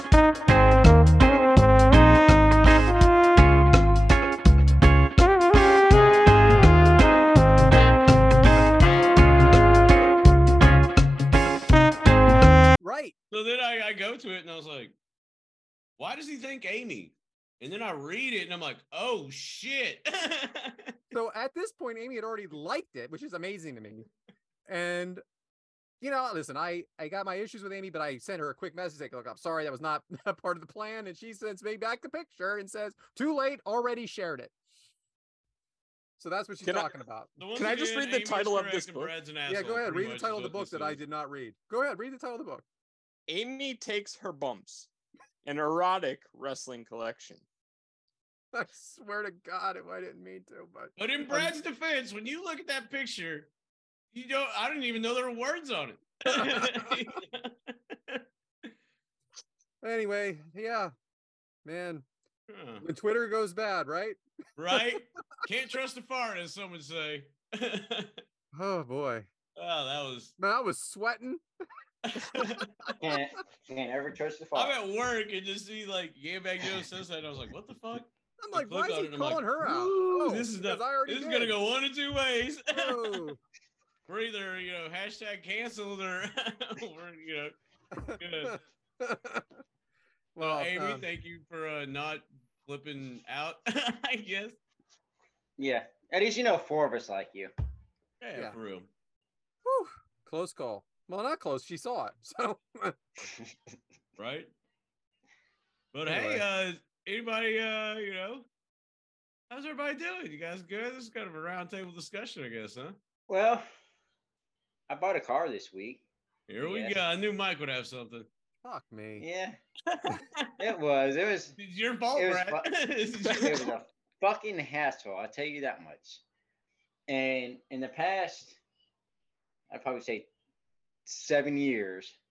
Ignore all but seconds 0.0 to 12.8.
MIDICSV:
0, 0, Header, 1, 8, 480
1, 0, Start_track
1, 0, Key_signature, -4, "major"
1, 0, Tempo, 723764
1, 79, Time_signature, 4, 2, 24, 8
1, 8460, End_track
2, 0, Start_track
2, 0, Title_t, "Clean electric guitar"
2, 0, Program_c, 0, 27
2, 325, Note_on_c, 0, 60, 74
2, 329, Note_on_c, 0, 63, 80
2, 331, Note_on_c, 0, 68, 83
2, 338, Note_on_c, 0, 72, 86
2, 474, Note_off_c, 0, 60, 0
2, 476, Note_off_c, 0, 63, 0
2, 477, Note_off_c, 0, 68, 0
2, 481, Note_off_c, 0, 72, 0
2, 798, Note_on_c, 0, 60, 66
2, 804, Note_on_c, 0, 63, 69
2, 807, Note_on_c, 0, 68, 81
2, 811, Note_on_c, 0, 72, 79
2, 951, Note_off_c, 0, 60, 0
2, 954, Note_off_c, 0, 63, 0
2, 956, Note_off_c, 0, 68, 0
2, 957, Note_off_c, 0, 72, 0
2, 1278, Note_on_c, 0, 60, 88
2, 1284, Note_on_c, 0, 63, 89
2, 1289, Note_on_c, 0, 68, 82
2, 1291, Note_on_c, 0, 72, 87
2, 1431, Note_off_c, 0, 60, 0
2, 1434, Note_off_c, 0, 63, 0
2, 1436, Note_off_c, 0, 68, 0
2, 1437, Note_off_c, 0, 72, 0
2, 1762, Note_on_c, 0, 60, 69
2, 1768, Note_on_c, 0, 63, 81
2, 1774, Note_on_c, 0, 68, 74
2, 1775, Note_on_c, 0, 72, 82
2, 1912, Note_off_c, 0, 60, 0
2, 1916, Note_off_c, 0, 63, 0
2, 1919, Note_off_c, 0, 68, 0
2, 1919, Note_off_c, 0, 72, 0
2, 2239, Note_on_c, 0, 61, 73
2, 2244, Note_on_c, 0, 65, 75
2, 2245, Note_on_c, 0, 68, 91
2, 2252, Note_on_c, 0, 73, 82
2, 2391, Note_off_c, 0, 61, 0
2, 2394, Note_off_c, 0, 65, 0
2, 2394, Note_off_c, 0, 68, 0
2, 2398, Note_off_c, 0, 73, 0
2, 2720, Note_on_c, 0, 61, 68
2, 2725, Note_on_c, 0, 65, 71
2, 2729, Note_on_c, 0, 68, 76
2, 2731, Note_on_c, 0, 73, 80
2, 2871, Note_off_c, 0, 61, 0
2, 2874, Note_off_c, 0, 65, 0
2, 2876, Note_off_c, 0, 68, 0
2, 2877, Note_off_c, 0, 73, 0
2, 3199, Note_on_c, 0, 61, 86
2, 3202, Note_on_c, 0, 65, 83
2, 3208, Note_on_c, 0, 68, 79
2, 3211, Note_on_c, 0, 73, 92
2, 3351, Note_off_c, 0, 61, 0
2, 3352, Note_off_c, 0, 65, 0
2, 3355, Note_off_c, 0, 68, 0
2, 3357, Note_off_c, 0, 73, 0
2, 3681, Note_on_c, 0, 61, 72
2, 3686, Note_on_c, 0, 65, 77
2, 3693, Note_on_c, 0, 68, 85
2, 3697, Note_on_c, 0, 73, 75
2, 3816, Note_off_c, 0, 73, 0
2, 3822, Note_off_c, 0, 68, 0
2, 3824, Note_off_c, 0, 65, 0
2, 3832, Note_off_c, 0, 61, 0
2, 4153, Note_on_c, 0, 60, 76
2, 4158, Note_on_c, 0, 63, 83
2, 4163, Note_on_c, 0, 68, 78
2, 4168, Note_on_c, 0, 72, 82
2, 4308, Note_off_c, 0, 60, 0
2, 4311, Note_off_c, 0, 63, 0
2, 4313, Note_off_c, 0, 68, 0
2, 4315, Note_off_c, 0, 72, 0
2, 4635, Note_on_c, 0, 60, 85
2, 4641, Note_on_c, 0, 63, 89
2, 4645, Note_on_c, 0, 68, 93
2, 4645, Note_on_c, 0, 72, 85
2, 4789, Note_off_c, 0, 60, 0
2, 4792, Note_off_c, 0, 63, 0
2, 4794, Note_off_c, 0, 68, 0
2, 4794, Note_off_c, 0, 72, 0
2, 5118, Note_on_c, 0, 60, 90
2, 5123, Note_on_c, 0, 63, 96
2, 5128, Note_on_c, 0, 68, 93
2, 5133, Note_on_c, 0, 72, 90
2, 5270, Note_off_c, 0, 60, 0
2, 5273, Note_off_c, 0, 63, 0
2, 5275, Note_off_c, 0, 68, 0
2, 5278, Note_off_c, 0, 72, 0
2, 5603, Note_on_c, 0, 60, 75
2, 5608, Note_on_c, 0, 63, 77
2, 5611, Note_on_c, 0, 68, 80
2, 5616, Note_on_c, 0, 72, 71
2, 5753, Note_off_c, 0, 60, 0
2, 5756, Note_off_c, 0, 63, 0
2, 5757, Note_off_c, 0, 68, 0
2, 5759, Note_off_c, 0, 72, 0
2, 6082, Note_on_c, 0, 61, 83
2, 6089, Note_on_c, 0, 65, 85
2, 6093, Note_on_c, 0, 73, 88
2, 6094, Note_on_c, 0, 68, 84
2, 6233, Note_off_c, 0, 61, 0
2, 6236, Note_off_c, 0, 65, 0
2, 6238, Note_off_c, 0, 73, 0
2, 6239, Note_off_c, 0, 68, 0
2, 6559, Note_on_c, 0, 61, 86
2, 6564, Note_on_c, 0, 65, 74
2, 6567, Note_on_c, 0, 68, 82
2, 6571, Note_on_c, 0, 73, 84
2, 6712, Note_off_c, 0, 61, 0
2, 6714, Note_off_c, 0, 65, 0
2, 6715, Note_off_c, 0, 68, 0
2, 6717, Note_off_c, 0, 73, 0
2, 7036, Note_on_c, 0, 61, 79
2, 7039, Note_on_c, 0, 65, 95
2, 7045, Note_on_c, 0, 68, 88
2, 7047, Note_on_c, 0, 73, 95
2, 7190, Note_off_c, 0, 61, 0
2, 7192, Note_off_c, 0, 65, 0
2, 7194, Note_off_c, 0, 68, 0
2, 7195, Note_off_c, 0, 73, 0
2, 7517, Note_on_c, 0, 61, 64
2, 7522, Note_on_c, 0, 65, 65
2, 7524, Note_on_c, 0, 68, 79
2, 7532, Note_on_c, 0, 73, 75
2, 7658, Note_off_c, 0, 73, 0
2, 7662, Note_off_c, 0, 68, 0
2, 7669, Note_off_c, 0, 65, 0
2, 7671, Note_off_c, 0, 61, 0
2, 7997, Note_on_c, 0, 60, 74
2, 8002, Note_on_c, 0, 63, 72
2, 8004, Note_on_c, 0, 68, 74
2, 8010, Note_on_c, 0, 72, 80
2, 8151, Note_off_c, 0, 60, 0
2, 8154, Note_off_c, 0, 63, 0
2, 8155, Note_off_c, 0, 68, 0
2, 8157, Note_off_c, 0, 72, 0
2, 8460, End_track
3, 0, Start_track
3, 0, Title_t, "Trombone"
3, 0, Program_c, 1, 57
3, 90, Note_on_c, 1, 63, 90
3, 195, Note_off_c, 1, 63, 0
3, 325, Note_on_c, 1, 60, 86
3, 545, Note_off_c, 1, 60, 0
3, 568, Note_on_c, 1, 58, 72
3, 674, Note_off_c, 1, 58, 0
3, 804, Note_on_c, 1, 60, 85
3, 856, Note_on_c, 1, 61, 68
3, 866, Note_off_c, 1, 60, 0
3, 925, Note_on_c, 1, 60, 87
3, 935, Note_off_c, 1, 61, 0
3, 1045, Note_off_c, 1, 60, 0
3, 1052, Note_on_c, 1, 60, 90
3, 1285, Note_on_c, 1, 63, 107
3, 1295, Note_off_c, 1, 60, 0
3, 1762, Note_off_c, 1, 63, 0
3, 1769, Note_on_c, 1, 63, 99
3, 1833, Note_off_c, 1, 63, 0
3, 1915, Note_on_c, 1, 65, 94
3, 2603, Note_off_c, 1, 65, 0
3, 3454, Note_on_c, 1, 65, 99
3, 3502, Note_on_c, 1, 67, 87
3, 3512, Note_off_c, 1, 65, 0
3, 3573, Note_on_c, 1, 65, 93
3, 3582, Note_off_c, 1, 67, 0
3, 3650, Note_on_c, 1, 68, 76
3, 3660, Note_off_c, 1, 65, 0
3, 3699, Note_on_c, 1, 67, 90
3, 3709, Note_off_c, 1, 68, 0
3, 3931, Note_on_c, 1, 68, 106
3, 3941, Note_off_c, 1, 67, 0
3, 4368, Note_on_c, 1, 67, 71
3, 4378, Note_off_c, 1, 68, 0
3, 4416, Note_on_c, 1, 65, 91
3, 4426, Note_off_c, 1, 67, 0
3, 4647, Note_off_c, 1, 65, 0
3, 4651, Note_on_c, 1, 63, 86
3, 4890, Note_on_c, 1, 60, 92
3, 4900, Note_off_c, 1, 63, 0
3, 5120, Note_off_c, 1, 60, 0
3, 5124, Note_on_c, 1, 60, 82
3, 5612, Note_on_c, 1, 63, 86
3, 5622, Note_off_c, 1, 60, 0
3, 5845, Note_off_c, 1, 63, 0
3, 5853, Note_on_c, 1, 65, 88
3, 7260, Note_off_c, 1, 65, 0
3, 7778, Note_on_c, 1, 63, 101
3, 7882, Note_off_c, 1, 63, 0
3, 8018, Note_on_c, 1, 60, 117
3, 8460, Note_off_c, 1, 60, 0
3, 8460, End_track
4, 0, Start_track
4, 0, Title_t, "Horn section"
4, 0, Program_c, 2, 61
4, 3920, Note_on_c, 2, 63, 100
4, 3922, Note_on_c, 2, 48, 89
4, 3924, Note_on_c, 2, 56, 94
4, 4111, Note_off_c, 2, 63, 0
4, 4112, Note_off_c, 2, 48, 0
4, 4114, Note_off_c, 2, 56, 0
4, 4160, Note_on_c, 2, 48, 72
4, 4161, Note_on_c, 2, 65, 91
4, 4164, Note_on_c, 2, 56, 76
4, 4612, Note_off_c, 2, 48, 0
4, 4613, Note_off_c, 2, 65, 0
4, 4614, Note_off_c, 2, 56, 0
4, 4640, Note_on_c, 2, 63, 78
4, 4641, Note_on_c, 2, 48, 66
4, 4641, Note_on_c, 2, 56, 60
4, 4756, Note_off_c, 2, 63, 0
4, 4757, Note_off_c, 2, 48, 0
4, 4757, Note_off_c, 2, 56, 0
4, 5125, Note_on_c, 2, 60, 88
4, 5126, Note_on_c, 2, 51, 74
4, 5128, Note_on_c, 2, 44, 78
4, 5211, Note_off_c, 2, 51, 0
4, 5211, Note_off_c, 2, 60, 0
4, 5213, Note_off_c, 2, 44, 0
4, 5835, Note_on_c, 2, 44, 99
4, 5836, Note_on_c, 2, 61, 117
4, 5838, Note_on_c, 2, 53, 101
4, 6029, Note_off_c, 2, 44, 0
4, 6029, Note_off_c, 2, 61, 0
4, 6030, Note_off_c, 2, 53, 0
4, 6073, Note_on_c, 2, 49, 88
4, 6073, Note_on_c, 2, 56, 85
4, 6074, Note_on_c, 2, 65, 86
4, 6530, Note_off_c, 2, 49, 0
4, 6530, Note_off_c, 2, 56, 0
4, 6530, Note_off_c, 2, 65, 0
4, 6552, Note_on_c, 2, 60, 70
4, 6554, Note_on_c, 2, 51, 70
4, 6556, Note_on_c, 2, 63, 82
4, 6672, Note_off_c, 2, 60, 0
4, 6674, Note_off_c, 2, 51, 0
4, 6675, Note_off_c, 2, 63, 0
4, 7027, Note_on_c, 2, 44, 65
4, 7029, Note_on_c, 2, 53, 69
4, 7029, Note_on_c, 2, 61, 75
4, 7119, Note_off_c, 2, 44, 0
4, 7120, Note_off_c, 2, 53, 0
4, 7120, Note_off_c, 2, 61, 0
4, 8460, End_track
5, 0, Start_track
5, 0, Title_t, "Clean electric guitar"
5, 0, Program_c, 3, 27
5, 3918, Note_on_c, 3, 48, 81
5, 4018, Note_off_c, 3, 48, 0
5, 4157, Note_on_c, 3, 44, 85
5, 4257, Note_off_c, 3, 44, 0
5, 4306, Note_on_c, 3, 46, 73
5, 4369, Note_off_c, 3, 46, 0
5, 5028, Note_on_c, 3, 48, 69
5, 5091, Note_off_c, 3, 48, 0
5, 5123, Note_on_c, 3, 46, 67
5, 5221, Note_off_c, 3, 46, 0
5, 5366, Note_on_c, 3, 48, 72
5, 5463, Note_off_c, 3, 48, 0
5, 5511, Note_on_c, 3, 48, 68
5, 5572, Note_off_c, 3, 48, 0
5, 5603, Note_on_c, 3, 46, 83
5, 5701, Note_off_c, 3, 46, 0
5, 5847, Note_on_c, 3, 49, 74
5, 5944, Note_off_c, 3, 49, 0
5, 6091, Note_on_c, 3, 46, 76
5, 6187, Note_off_c, 3, 46, 0
5, 6230, Note_on_c, 3, 48, 80
5, 6292, Note_off_c, 3, 48, 0
5, 6949, Note_on_c, 3, 49, 72
5, 7012, Note_off_c, 3, 49, 0
5, 7042, Note_on_c, 3, 48, 69
5, 7141, Note_off_c, 3, 48, 0
5, 7278, Note_on_c, 3, 49, 81
5, 7378, Note_off_c, 3, 49, 0
5, 7427, Note_on_c, 3, 49, 68
5, 7490, Note_off_c, 3, 49, 0
5, 7519, Note_on_c, 3, 51, 75
5, 7619, Note_off_c, 3, 51, 0
5, 7760, Note_on_c, 3, 48, 83
5, 7860, Note_off_c, 3, 48, 0
5, 7995, Note_on_c, 3, 44, 76
5, 8097, Note_off_c, 3, 44, 0
5, 8143, Note_on_c, 3, 46, 79
5, 8208, Note_off_c, 3, 46, 0
5, 8460, End_track
6, 0, Start_track
6, 0, Title_t, "Fingered electric bass"
6, 0, Program_c, 4, 33
6, 324, Note_on_c, 4, 32, 85
6, 540, Note_off_c, 4, 32, 0
6, 561, Note_on_c, 4, 39, 85
6, 779, Note_off_c, 4, 39, 0
6, 1040, Note_on_c, 4, 32, 104
6, 1258, Note_off_c, 4, 32, 0
6, 1282, Note_on_c, 4, 34, 88
6, 1414, Note_off_c, 4, 34, 0
6, 1518, Note_on_c, 4, 32, 85
6, 1972, Note_off_c, 4, 32, 0
6, 2239, Note_on_c, 4, 37, 92
6, 2458, Note_off_c, 4, 37, 0
6, 2478, Note_on_c, 4, 32, 84
6, 2697, Note_off_c, 4, 32, 0
6, 2956, Note_on_c, 4, 37, 101
6, 3176, Note_off_c, 4, 37, 0
6, 3199, Note_on_c, 4, 37, 96
6, 3332, Note_off_c, 4, 37, 0
6, 4159, Note_on_c, 4, 32, 92
6, 4378, Note_off_c, 4, 32, 0
6, 4398, Note_on_c, 4, 39, 86
6, 4617, Note_off_c, 4, 39, 0
6, 4881, Note_on_c, 4, 32, 104
6, 5099, Note_off_c, 4, 32, 0
6, 5121, Note_on_c, 4, 34, 83
6, 5254, Note_off_c, 4, 34, 0
6, 5357, Note_on_c, 4, 32, 82
6, 5811, Note_off_c, 4, 32, 0
6, 6082, Note_on_c, 4, 37, 91
6, 6300, Note_off_c, 4, 37, 0
6, 6319, Note_on_c, 4, 32, 93
6, 6538, Note_off_c, 4, 32, 0
6, 6799, Note_on_c, 4, 37, 94
6, 7018, Note_off_c, 4, 37, 0
6, 7042, Note_on_c, 4, 37, 107
6, 7175, Note_off_c, 4, 37, 0
6, 8000, Note_on_c, 4, 32, 90
6, 8219, Note_off_c, 4, 32, 0
6, 8238, Note_on_c, 4, 39, 85
6, 8458, Note_off_c, 4, 39, 0
6, 8460, End_track
7, 0, Start_track
7, 0, Title_t, "Muted clean electric guitar strokes"
7, 2, Note_on_c, 9, 29, 36
7, 68, Note_off_c, 9, 29, 0
7, 1666, Note_on_c, 9, 29, 39
7, 1732, Note_off_c, 9, 29, 0
7, 3824, Note_on_c, 9, 29, 40
7, 3890, Note_off_c, 9, 29, 0
7, 5512, Note_on_c, 9, 29, 40
7, 5578, Note_off_c, 9, 29, 0
7, 7666, Note_on_c, 9, 29, 44
7, 7732, Note_off_c, 9, 29, 0
7, 8460, End_track
8, 0, Start_track
8, 0, Title_t, "Drums"
8, 81, Note_on_c, 9, 36, 101
8, 82, Note_on_c, 9, 42, 97
8, 147, Note_off_c, 9, 36, 0
8, 148, Note_off_c, 9, 42, 0
8, 233, Note_on_c, 9, 42, 47
8, 300, Note_off_c, 9, 42, 0
8, 321, Note_on_c, 9, 42, 84
8, 323, Note_on_c, 9, 36, 96
8, 387, Note_off_c, 9, 42, 0
8, 389, Note_off_c, 9, 36, 0
8, 474, Note_on_c, 9, 42, 33
8, 541, Note_off_c, 9, 42, 0
8, 560, Note_on_c, 9, 36, 102
8, 562, Note_on_c, 9, 42, 76
8, 563, Note_on_c, 9, 37, 89
8, 626, Note_off_c, 9, 36, 0
8, 628, Note_off_c, 9, 42, 0
8, 629, Note_off_c, 9, 37, 0
8, 707, Note_on_c, 9, 42, 55
8, 774, Note_off_c, 9, 42, 0
8, 799, Note_on_c, 9, 42, 75
8, 803, Note_on_c, 9, 36, 86
8, 865, Note_off_c, 9, 42, 0
8, 869, Note_off_c, 9, 36, 0
8, 1040, Note_on_c, 9, 36, 99
8, 1041, Note_on_c, 9, 42, 81
8, 1106, Note_off_c, 9, 36, 0
8, 1107, Note_off_c, 9, 42, 0
8, 1189, Note_on_c, 9, 42, 59
8, 1256, Note_off_c, 9, 42, 0
8, 1282, Note_on_c, 9, 36, 86
8, 1286, Note_on_c, 9, 42, 67
8, 1348, Note_off_c, 9, 36, 0
8, 1352, Note_off_c, 9, 42, 0
8, 1426, Note_on_c, 9, 42, 29
8, 1492, Note_off_c, 9, 42, 0
8, 1516, Note_on_c, 9, 36, 110
8, 1519, Note_on_c, 9, 42, 88
8, 1520, Note_on_c, 9, 37, 94
8, 1582, Note_off_c, 9, 36, 0
8, 1585, Note_off_c, 9, 42, 0
8, 1586, Note_off_c, 9, 37, 0
8, 1669, Note_on_c, 9, 42, 49
8, 1735, Note_off_c, 9, 42, 0
8, 1753, Note_on_c, 9, 36, 76
8, 1762, Note_on_c, 9, 46, 59
8, 1819, Note_off_c, 9, 36, 0
8, 1828, Note_off_c, 9, 46, 0
8, 1908, Note_on_c, 9, 42, 32
8, 1975, Note_off_c, 9, 42, 0
8, 1997, Note_on_c, 9, 36, 96
8, 1997, Note_on_c, 9, 42, 90
8, 2063, Note_off_c, 9, 42, 0
8, 2064, Note_off_c, 9, 36, 0
8, 2146, Note_on_c, 9, 42, 47
8, 2212, Note_off_c, 9, 42, 0
8, 2237, Note_on_c, 9, 42, 85
8, 2238, Note_on_c, 9, 36, 90
8, 2304, Note_off_c, 9, 42, 0
8, 2305, Note_off_c, 9, 36, 0
8, 2476, Note_on_c, 9, 36, 103
8, 2479, Note_on_c, 9, 42, 71
8, 2480, Note_on_c, 9, 37, 109
8, 2542, Note_off_c, 9, 36, 0
8, 2545, Note_off_c, 9, 42, 0
8, 2546, Note_off_c, 9, 37, 0
8, 2624, Note_on_c, 9, 42, 50
8, 2690, Note_off_c, 9, 42, 0
8, 2715, Note_on_c, 9, 42, 79
8, 2718, Note_on_c, 9, 37, 66
8, 2720, Note_on_c, 9, 36, 84
8, 2782, Note_off_c, 9, 42, 0
8, 2784, Note_off_c, 9, 37, 0
8, 2786, Note_off_c, 9, 36, 0
8, 2866, Note_on_c, 9, 42, 33
8, 2933, Note_off_c, 9, 42, 0
8, 2953, Note_on_c, 9, 42, 91
8, 2955, Note_on_c, 9, 36, 107
8, 3020, Note_off_c, 9, 42, 0
8, 3022, Note_off_c, 9, 36, 0
8, 3102, Note_on_c, 9, 42, 61
8, 3169, Note_off_c, 9, 42, 0
8, 3197, Note_on_c, 9, 36, 89
8, 3202, Note_on_c, 9, 42, 67
8, 3264, Note_off_c, 9, 36, 0
8, 3268, Note_off_c, 9, 42, 0
8, 3435, Note_on_c, 9, 36, 106
8, 3439, Note_on_c, 9, 42, 88
8, 3440, Note_on_c, 9, 37, 89
8, 3501, Note_off_c, 9, 36, 0
8, 3505, Note_off_c, 9, 42, 0
8, 3507, Note_off_c, 9, 37, 0
8, 3588, Note_on_c, 9, 42, 50
8, 3654, Note_off_c, 9, 42, 0
8, 3672, Note_on_c, 9, 36, 76
8, 3680, Note_on_c, 9, 46, 76
8, 3738, Note_off_c, 9, 36, 0
8, 3747, Note_off_c, 9, 46, 0
8, 3829, Note_on_c, 9, 42, 30
8, 3895, Note_off_c, 9, 42, 0
8, 3917, Note_on_c, 9, 36, 110
8, 3917, Note_on_c, 9, 42, 96
8, 3983, Note_off_c, 9, 36, 0
8, 3983, Note_off_c, 9, 42, 0
8, 4067, Note_on_c, 9, 42, 44
8, 4133, Note_off_c, 9, 42, 0
8, 4158, Note_on_c, 9, 36, 88
8, 4158, Note_on_c, 9, 42, 75
8, 4224, Note_off_c, 9, 42, 0
8, 4225, Note_off_c, 9, 36, 0
8, 4312, Note_on_c, 9, 42, 33
8, 4378, Note_off_c, 9, 42, 0
8, 4396, Note_on_c, 9, 36, 114
8, 4398, Note_on_c, 9, 42, 76
8, 4399, Note_on_c, 9, 37, 93
8, 4463, Note_off_c, 9, 36, 0
8, 4464, Note_off_c, 9, 42, 0
8, 4465, Note_off_c, 9, 37, 0
8, 4545, Note_on_c, 9, 42, 56
8, 4612, Note_off_c, 9, 42, 0
8, 4635, Note_on_c, 9, 42, 80
8, 4637, Note_on_c, 9, 37, 60
8, 4641, Note_on_c, 9, 36, 84
8, 4701, Note_off_c, 9, 42, 0
8, 4704, Note_off_c, 9, 37, 0
8, 4707, Note_off_c, 9, 36, 0
8, 4878, Note_on_c, 9, 36, 98
8, 4880, Note_on_c, 9, 42, 88
8, 4944, Note_off_c, 9, 36, 0
8, 4946, Note_off_c, 9, 42, 0
8, 5025, Note_on_c, 9, 42, 59
8, 5091, Note_off_c, 9, 42, 0
8, 5120, Note_on_c, 9, 36, 86
8, 5123, Note_on_c, 9, 42, 76
8, 5186, Note_off_c, 9, 36, 0
8, 5189, Note_off_c, 9, 42, 0
8, 5357, Note_on_c, 9, 36, 96
8, 5360, Note_on_c, 9, 42, 85
8, 5361, Note_on_c, 9, 37, 95
8, 5423, Note_off_c, 9, 36, 0
8, 5426, Note_off_c, 9, 42, 0
8, 5428, Note_off_c, 9, 37, 0
8, 5510, Note_on_c, 9, 42, 50
8, 5576, Note_off_c, 9, 42, 0
8, 5594, Note_on_c, 9, 36, 76
8, 5600, Note_on_c, 9, 46, 61
8, 5660, Note_off_c, 9, 36, 0
8, 5666, Note_off_c, 9, 46, 0
8, 5746, Note_on_c, 9, 42, 34
8, 5812, Note_off_c, 9, 42, 0
8, 5838, Note_on_c, 9, 36, 107
8, 5838, Note_on_c, 9, 42, 88
8, 5904, Note_off_c, 9, 36, 0
8, 5904, Note_off_c, 9, 42, 0
8, 5985, Note_on_c, 9, 42, 44
8, 6052, Note_off_c, 9, 42, 0
8, 6079, Note_on_c, 9, 42, 87
8, 6081, Note_on_c, 9, 36, 97
8, 6145, Note_off_c, 9, 42, 0
8, 6147, Note_off_c, 9, 36, 0
8, 6234, Note_on_c, 9, 42, 34
8, 6301, Note_off_c, 9, 42, 0
8, 6319, Note_on_c, 9, 36, 104
8, 6322, Note_on_c, 9, 42, 72
8, 6323, Note_on_c, 9, 37, 87
8, 6385, Note_off_c, 9, 36, 0
8, 6388, Note_off_c, 9, 42, 0
8, 6389, Note_off_c, 9, 37, 0
8, 6464, Note_on_c, 9, 42, 60
8, 6530, Note_off_c, 9, 42, 0
8, 6557, Note_on_c, 9, 42, 77
8, 6564, Note_on_c, 9, 36, 87
8, 6623, Note_off_c, 9, 42, 0
8, 6630, Note_off_c, 9, 36, 0
8, 6798, Note_on_c, 9, 42, 94
8, 6799, Note_on_c, 9, 36, 99
8, 6864, Note_off_c, 9, 42, 0
8, 6866, Note_off_c, 9, 36, 0
8, 6944, Note_on_c, 9, 42, 61
8, 7010, Note_off_c, 9, 42, 0
8, 7041, Note_on_c, 9, 36, 84
8, 7042, Note_on_c, 9, 42, 64
8, 7107, Note_off_c, 9, 36, 0
8, 7109, Note_off_c, 9, 42, 0
8, 7183, Note_on_c, 9, 42, 28
8, 7250, Note_off_c, 9, 42, 0
8, 7276, Note_on_c, 9, 36, 95
8, 7276, Note_on_c, 9, 42, 87
8, 7278, Note_on_c, 9, 37, 104
8, 7342, Note_off_c, 9, 36, 0
8, 7343, Note_off_c, 9, 42, 0
8, 7344, Note_off_c, 9, 37, 0
8, 7425, Note_on_c, 9, 42, 50
8, 7491, Note_off_c, 9, 42, 0
8, 7512, Note_on_c, 9, 36, 78
8, 7514, Note_on_c, 9, 46, 67
8, 7578, Note_off_c, 9, 36, 0
8, 7580, Note_off_c, 9, 46, 0
8, 7752, Note_on_c, 9, 42, 91
8, 7757, Note_on_c, 9, 36, 96
8, 7818, Note_off_c, 9, 42, 0
8, 7823, Note_off_c, 9, 36, 0
8, 7903, Note_on_c, 9, 42, 43
8, 7969, Note_off_c, 9, 42, 0
8, 7996, Note_on_c, 9, 42, 83
8, 8000, Note_on_c, 9, 36, 95
8, 8062, Note_off_c, 9, 42, 0
8, 8066, Note_off_c, 9, 36, 0
8, 8152, Note_on_c, 9, 42, 32
8, 8218, Note_off_c, 9, 42, 0
8, 8237, Note_on_c, 9, 36, 107
8, 8237, Note_on_c, 9, 42, 73
8, 8238, Note_on_c, 9, 37, 95
8, 8303, Note_off_c, 9, 36, 0
8, 8304, Note_off_c, 9, 37, 0
8, 8304, Note_off_c, 9, 42, 0
8, 8382, Note_on_c, 9, 42, 53
8, 8449, Note_off_c, 9, 42, 0
8, 8460, End_track
0, 0, End_of_file